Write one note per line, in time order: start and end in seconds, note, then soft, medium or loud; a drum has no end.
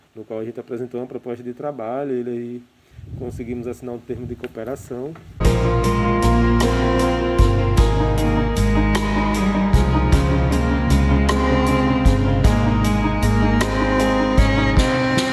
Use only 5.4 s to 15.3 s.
5.40 5.83 A#2 medium
5.40 5.86 F3 medium
5.44 6.19 A#1 medium
5.44 5.82 F3 medium
5.44 5.83 A#3 medium
5.44 5.82 A#3 medium
5.44 5.84 C4 medium
5.44 5.84 F4 medium
5.44 kick medium
5.44 closed hi-hat medium
5.65 6.03 F4 medium
5.83 6.03 F3 medium
5.83 6.22 G#3 medium
5.83 6.03 A#3 medium
5.83 6.22 A#3 soft
5.83 6.03 C4 medium
5.83 6.02 F4 medium
5.83 closed hi-hat soft
6.03 6.43 A#3 soft
6.03 6.42 C4 soft
6.03 6.41 F4 soft
6.22 7.36 A#1 medium
6.22 6.65 A#3 medium
6.22 6.61 A#3 soft
6.22 cross-stick soft
6.22 closed hi-hat soft
6.42 6.61 A#3 soft
6.42 6.61 C4 soft
6.42 6.62 F4 soft
6.42 6.81 F4 soft
6.60 7.01 A#2 medium
6.60 6.99 F3 medium
6.60 7.00 A#3 medium
6.60 7.01 C4 medium
6.60 7.50 C4 medium
6.60 7.01 F4 medium
6.60 cross-stick medium
6.60 closed hi-hat medium
6.82 7.20 F4 soft
6.99 7.20 F3 soft
6.99 7.40 A#3 soft
6.99 7.20 A#3 medium
6.99 7.19 C4 medium
6.99 7.18 F4 medium
6.99 closed hi-hat soft
7.19 7.59 A#3 soft
7.19 7.58 C4 soft
7.19 7.57 F4 soft
7.19 7.59 F4 soft
7.38 7.76 G1 medium
7.38 7.78 A#3 soft
7.38 kick medium
7.38 closed hi-hat soft
7.58 7.76 A#3 soft
7.58 7.78 C4 soft
7.58 7.78 F4 soft
7.58 7.79 F4 soft
7.77 8.53 G#1 medium
7.77 8.15 G#3 medium
7.77 8.16 A#3 medium
7.77 10.09 A#3 medium
7.77 8.16 D#4 medium
7.77 8.17 G#4 medium
7.77 kick medium
7.77 closed hi-hat medium
8.00 8.36 D#4 medium
8.16 9.70 D#3 soft
8.16 8.37 G#3 medium
8.16 8.37 A#3 medium
8.16 8.36 D#4 medium
8.16 8.34 G#4 medium
8.16 closed hi-hat soft
8.21 8.56 A#3 medium
8.36 8.77 A#3 soft
8.36 8.75 D#4 soft
8.36 8.74 G#4 soft
8.56 9.70 G#1 medium
8.56 9.38 G#3 medium
8.56 closed hi-hat soft
8.75 8.94 A#3 soft
8.75 8.95 D#4 soft
8.75 9.14 D#4 soft
8.75 8.96 G#4 soft
8.95 9.33 G#3 medium
8.95 9.34 A#3 medium
8.95 9.34 D#4 medium
8.95 9.36 G#4 medium
8.95 cross-stick loud
8.95 closed hi-hat medium
9.16 9.53 D#4 soft
9.34 9.74 G3 medium
9.34 9.54 G#3 medium
9.34 9.54 A#3 medium
9.34 9.53 D#4 medium
9.34 9.52 G#4 medium
9.34 closed hi-hat soft
9.53 9.94 A#3 soft
9.53 9.93 D#4 soft
9.53 9.91 G#4 soft
9.73 10.10 C2 medium
9.73 10.54 F3 medium
9.73 10.12 G#3 soft
9.73 kick medium
9.73 closed hi-hat soft
9.93 10.13 A#3 soft
9.93 10.13 D#4 soft
9.93 10.12 G#4 soft
10.12 10.86 C#2 medium
10.12 10.51 C#3 medium
10.12 10.30 C#3 medium
10.12 10.50 F3 medium
10.12 10.50 G#3 medium
10.12 10.51 C4 medium
10.12 10.52 F4 medium
10.12 kick loud
10.12 closed hi-hat medium
10.31 10.50 C#3 soft
10.51 10.69 C#3 soft
10.51 10.71 F3 medium
10.51 10.71 G#3 medium
10.51 10.93 A#3 medium
10.51 10.71 C4 medium
10.51 10.69 F4 medium
10.51 closed hi-hat soft
10.71 10.89 C#3 medium
10.71 11.10 G#3 soft
10.71 11.09 C4 soft
10.71 11.08 F4 soft
10.90 12.02 C#2 medium
10.90 11.09 C#3 soft
10.90 11.29 G#3 medium
10.90 cross-stick soft
10.90 closed hi-hat soft
11.09 11.48 C#3 soft
11.09 11.29 G#3 soft
11.09 11.29 C4 soft
11.09 11.29 F4 soft
11.28 11.68 C#3 medium
11.28 11.66 F3 medium
11.28 11.67 G#3 medium
11.28 12.42 G#3 medium
11.28 11.68 C4 medium
11.28 12.13 C4 medium
11.28 11.68 F4 medium
11.28 cross-stick loud
11.28 closed hi-hat medium
11.50 11.67 C#3 medium
11.66 11.87 C#3 soft
11.66 11.87 F3 medium
11.66 11.87 G#3 medium
11.66 11.86 C4 medium
11.66 11.85 F4 medium
11.66 closed hi-hat soft
11.86 12.06 C#3 medium
11.86 12.26 G#3 soft
11.86 12.25 C4 soft
11.86 12.24 F4 medium
12.05 12.42 G1 medium
12.05 12.25 C#3 soft
12.05 kick medium
12.05 closed hi-hat soft
12.25 12.45 C#3 soft
12.25 12.43 G#3 soft
12.25 12.45 C4 soft
12.25 12.44 F4 soft
12.44 13.18 G#1 loud
12.44 12.81 G#3 medium
12.44 12.83 G#3 medium
12.44 12.82 A#3 medium
12.44 12.85 A#3 medium
12.44 12.83 D#4 medium
12.44 12.83 G#4 medium
12.44 kick loud
12.44 closed hi-hat medium
12.66 13.02 D#4 medium
12.82 13.02 G#3 medium
12.82 13.24 G#3 medium
12.82 13.21 G#3 soft
12.82 13.03 A#3 medium
12.82 13.02 D#4 medium
12.82 13.00 G#4 medium
12.82 closed hi-hat soft
13.02 13.42 A#3 soft
13.02 13.41 D#4 medium
13.02 13.41 D#4 soft
13.02 13.39 G#4 medium
13.22 14.34 G#1 medium
13.22 13.59 G#3 soft
13.22 13.63 A#3 loud
13.22 closed hi-hat soft
13.41 13.60 A#3 soft
13.41 13.60 D#4 soft
13.41 13.78 D#4 medium
13.41 13.60 G#4 soft
13.60 13.97 G#3 medium
13.60 13.98 G#3 medium
13.60 13.98 A#3 medium
13.60 14.39 C4 loud
13.60 13.99 D#4 medium
13.60 14.00 G#4 medium
13.60 cross-stick medium
13.60 closed hi-hat medium
13.80 14.18 D#4 medium
13.99 14.19 G#3 medium
13.99 14.37 G#3 medium
13.99 14.19 A#3 medium
13.99 14.18 D#4 medium
13.99 14.17 G#4 medium
13.99 closed hi-hat soft
14.18 14.59 A#3 soft
14.18 14.56 D#4 medium
14.18 14.58 D#4 medium
14.18 14.57 G#4 medium
14.38 14.75 G#1 medium
14.38 14.76 G#3 soft
14.38 14.76 C#4 medium
14.38 kick medium
14.38 closed hi-hat soft
14.57 14.79 A#3 soft
14.57 14.77 D#4 medium
14.57 14.78 D#4 soft
14.57 14.77 G#4 medium
14.76 15.33 C4 loud
14.76 kick medium
14.76 snare soft
14.76 crash medium
15.17 snare medium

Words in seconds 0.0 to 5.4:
no qual a gente apresentou uma proposta de trabalho, ele aí conseguimos assinar um termo de cooperação